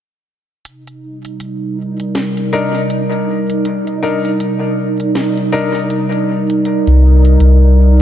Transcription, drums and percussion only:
0.65 closed hi-hat
0.87 closed hi-hat
1.25 closed hi-hat
1.40 closed hi-hat
2.00 closed hi-hat
2.15 snare, closed hi-hat
2.37 closed hi-hat
2.75 closed hi-hat
2.90 closed hi-hat
3.12 closed hi-hat
3.50 closed hi-hat
3.65 closed hi-hat
3.87 closed hi-hat
4.25 closed hi-hat
4.40 closed hi-hat
5.00 closed hi-hat
5.15 snare, closed hi-hat
5.37 closed hi-hat
5.75 closed hi-hat
5.90 closed hi-hat
6.12 closed hi-hat
6.50 closed hi-hat
6.65 closed hi-hat
6.87 closed hi-hat
7.25 closed hi-hat
7.40 closed hi-hat

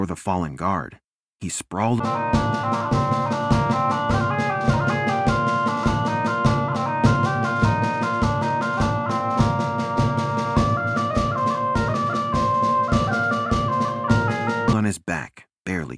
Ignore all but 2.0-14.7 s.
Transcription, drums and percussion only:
2.04 snare
2.33 concert bass drum, snare
2.53 snare
2.72 snare
2.91 concert bass drum, snare
3.11 snare
3.21 snare
3.31 snare
3.41 snare
3.51 concert bass drum, snare
3.70 snare
3.90 snare
4.09 concert bass drum, snare
4.39 snare
4.68 concert bass drum, snare
4.87 snare
5.07 snare
5.27 concert bass drum, snare
5.47 snare
5.57 snare
5.66 snare
5.76 snare
5.86 concert bass drum, snare
6.05 snare
6.25 snare
6.45 concert bass drum, snare
6.75 snare
7.04 concert bass drum, snare
7.23 snare
7.43 snare
7.62 concert bass drum, snare
7.82 snare
7.92 snare
8.02 snare
8.12 snare
8.22 concert bass drum, snare
8.41 snare
8.61 snare
8.80 concert bass drum, snare
9.10 snare
9.29 snare
9.39 concert bass drum, snare
9.59 snare
9.78 snare
9.98 concert bass drum, snare
10.17 snare
10.28 snare
10.37 snare
10.48 snare
10.57 concert bass drum, snare
10.67 snare
10.86 snare
10.96 snare
11.16 concert bass drum, snare
11.36 snare
11.46 snare
11.75 concert bass drum, snare
11.85 snare
11.94 snare
12.05 snare
12.14 snare
12.34 concert bass drum, snare
12.53 snare
12.62 snare
12.82 snare
12.92 concert bass drum, snare
13.02 snare
13.12 snare
13.22 snare
13.31 snare
13.51 concert bass drum, snare
13.71 snare
13.80 snare
14.10 concert bass drum, snare
14.20 snare
14.30 snare
14.39 snare
14.48 snare
14.68 concert bass drum, snare

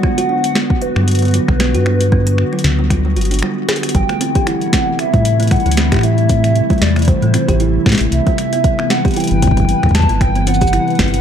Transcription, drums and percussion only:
0.03 finger snap, kick
0.18 closed hi-hat
0.44 closed hi-hat
0.55 snare
0.70 kick
0.82 closed hi-hat
0.96 finger snap
1.08 closed hi-hat
1.11 closed hi-hat
1.15 closed hi-hat
1.19 closed hi-hat
1.22 closed hi-hat
1.25 closed hi-hat
1.28 closed hi-hat
1.31 closed hi-hat
1.34 closed hi-hat
1.48 finger snap, kick
1.60 snare
1.75 closed hi-hat
1.86 finger snap
2.01 closed hi-hat
2.12 kick
2.27 closed hi-hat
2.38 finger snap
2.59 closed hi-hat
2.64 snare
2.90 finger snap, kick, closed hi-hat
3.16 closed hi-hat
3.21 closed hi-hat
3.25 closed hi-hat
3.31 closed hi-hat
3.34 closed hi-hat
3.39 finger snap, closed hi-hat
3.69 snare, closed hi-hat
3.76 closed hi-hat
3.83 finger snap, closed hi-hat
3.89 closed hi-hat
3.95 kick, closed hi-hat
4.09 finger snap, closed hi-hat
4.21 closed hi-hat
4.35 kick, closed hi-hat
4.47 finger snap, closed hi-hat
4.61 closed hi-hat
4.73 kick, snare, closed hi-hat
4.99 finger snap, closed hi-hat
5.14 kick, closed hi-hat
5.25 closed hi-hat
5.40 closed hi-hat
5.43 closed hi-hat
5.47 finger snap, closed hi-hat
5.51 kick, closed hi-hat
5.56 closed hi-hat
5.60 closed hi-hat
5.66 closed hi-hat
5.71 closed hi-hat
5.77 snare, shaker
5.92 finger snap, kick, closed hi-hat
5.94 finger snap
5.96 finger snap
5.99 finger snap
6.01 finger snap, closed hi-hat
6.18 closed hi-hat
6.29 kick, closed hi-hat, shaker
6.44 finger snap, closed hi-hat
6.56 closed hi-hat
6.70 kick, closed hi-hat
6.73 closed hi-hat
6.78 snare, closed hi-hat
6.82 closed hi-hat
6.90 closed hi-hat
6.96 finger snap, closed hi-hat
6.99 closed hi-hat
7.02 closed hi-hat
7.05 kick, closed hi-hat
7.08 closed hi-hat
7.22 closed hi-hat
7.34 finger snap, closed hi-hat
7.48 kick, closed hi-hat
7.60 closed hi-hat
7.86 finger snap, kick, snare
7.89 snare
7.92 snare
7.95 snare
7.98 snare, closed hi-hat
8.12 closed hi-hat
8.27 kick, closed hi-hat
8.38 finger snap, closed hi-hat
8.53 closed hi-hat
8.64 kick, closed hi-hat
8.79 finger snap
8.90 snare, closed hi-hat
9.05 kick, closed hi-hat
9.08 closed hi-hat
9.11 closed hi-hat
9.14 closed hi-hat
9.16 closed hi-hat
9.20 closed hi-hat
9.24 closed hi-hat
9.27 closed hi-hat
9.31 closed hi-hat
9.42 kick, closed hi-hat
9.47 kick
9.51 kick
9.57 kick, closed hi-hat
9.60 kick
9.65 kick, closed hi-hat
9.83 finger snap, kick, closed hi-hat
9.86 kick, closed hi-hat
9.91 kick
9.95 kick, snare, closed hi-hat
10.00 kick, closed hi-hat
10.03 kick
10.09 closed hi-hat
10.21 finger snap, kick, closed hi-hat
10.35 closed hi-hat
10.47 closed hi-hat, shaker
10.54 shaker
10.61 kick, closed hi-hat, shaker
10.67 shaker
10.73 finger snap, closed hi-hat
10.88 closed hi-hat
10.90 closed hi-hat
10.95 kick, snare, closed hi-hat
11.04 closed hi-hat
11.08 closed hi-hat
11.14 closed hi-hat

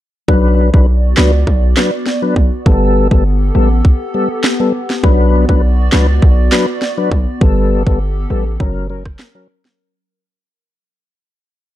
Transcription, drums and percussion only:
0.28 kick
0.74 kick
1.17 snare, clap
1.47 kick
1.77 snare, clap
2.06 snare
2.36 kick
2.66 kick
3.11 kick
3.85 kick
4.44 snare, clap
4.90 snare
5.04 kick
5.49 kick
5.92 snare, clap
6.22 kick
6.52 snare, clap
6.82 snare
7.12 kick
7.41 kick
7.87 kick
8.60 kick
9.05 kick, cross-stick
9.19 snare, clap
9.65 snare

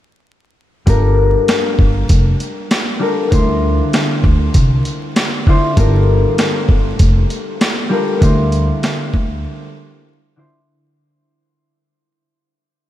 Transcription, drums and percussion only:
0.87 kick, closed hi-hat
1.48 snare, closed hi-hat
1.79 kick
2.09 kick, closed hi-hat
2.40 closed hi-hat
2.71 snare, closed hi-hat
3.32 kick, closed hi-hat
3.93 snare, closed hi-hat
4.24 kick
4.54 kick, closed hi-hat
4.85 closed hi-hat
5.16 snare, closed hi-hat
5.47 kick
5.77 kick, closed hi-hat
6.38 snare, closed hi-hat
6.69 kick
6.99 kick, closed hi-hat
7.30 closed hi-hat
7.61 snare, closed hi-hat
8.22 kick, closed hi-hat
8.52 closed hi-hat
8.83 snare, closed hi-hat
9.14 kick

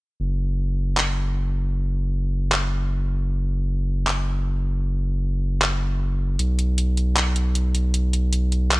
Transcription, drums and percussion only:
0.97 clap
2.52 clap
4.07 clap
5.62 clap
6.39 closed hi-hat
6.59 closed hi-hat
6.78 closed hi-hat
6.97 closed hi-hat
7.17 clap, closed hi-hat
7.36 closed hi-hat
7.55 closed hi-hat
7.75 closed hi-hat
7.94 closed hi-hat
8.13 closed hi-hat
8.33 closed hi-hat
8.52 closed hi-hat
8.71 clap, closed hi-hat

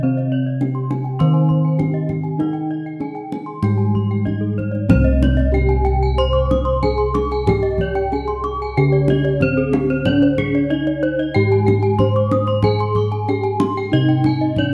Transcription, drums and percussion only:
0.19 kendang slap
0.61 kendang slap, kendang high
0.91 kendang high
1.06 kendang slap
1.20 kendang low
1.35 kendang slap
1.50 kendang slap, kendang low
1.79 kendang slap, kendang high, kendang low
2.09 kendang high, kendang low
2.25 kendang slap
2.40 kendang high
2.55 kendang slap
3.00 kendang slap, kendang high
3.16 kendang slap
3.32 kendang high
3.47 kendang slap
3.63 kendang slap, kendang high, kendang low
3.78 kendang slap
3.95 kendang slap, kendang low
4.27 kendang slap, kendang low
4.59 kendang slap, kendang low
4.75 kendang slap
4.90 kendang high, kendang low
5.07 kendang slap
5.23 kendang high, kendang low
5.39 kendang slap
5.55 kendang slap
5.70 kendang slap
5.86 kendang slap
6.51 kendang slap, kendang high, kendang low
6.83 kendang slap, kendang low
7.15 kendang slap, kendang high
7.31 kendang slap
7.47 kendang high, kendang low
7.63 kendang slap
7.78 kendang low
7.95 kendang slap
8.12 kendang slap
8.28 kendang slap
8.44 kendang slap
9.08 kendang slap, kendang high, kendang low
9.41 kendang slap, kendang low
9.73 kendang high
9.90 kendang slap
10.05 kendang high, kendang low
10.23 kendang slap
10.38 kendang high, kendang low
10.55 kendang slap
10.71 kendang slap
10.87 kendang slap
11.03 kendang slap
11.68 kendang slap, kendang high, kendang low
11.99 kendang slap, kendang low
12.31 kendang slap, kendang high
12.47 kendang slap
12.62 kendang high, kendang low
12.79 kendang slap
12.95 kendang low
13.12 kendang slap
13.28 kendang slap
13.45 kendang slap
13.60 kendang slap, kendang high
13.77 kendang slap
14.24 kendang slap, kendang high, kendang low
14.56 kendang slap, kendang low

